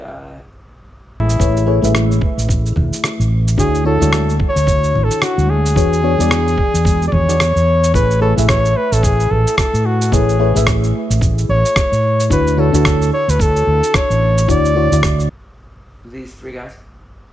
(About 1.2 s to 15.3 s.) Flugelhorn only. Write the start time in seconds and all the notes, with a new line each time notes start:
Already playing: E4
3.59 G#4
3.86 A4
4.49 C#5
5.04 A4
5.23 F#4
5.50 G#4
7.08 D5
7.13 C#5
7.95 B4
8.22 A4
8.49 C#5
8.77 B4
8.93 A4
9.04 G#4
9.31 A4
9.58 A4
9.86 F#4
10.13 G#4
11.50 C#5
12.32 B4
12.60 A4
13.14 C#5
13.30 B4
13.41 A4
13.95 C#5
14.50 D5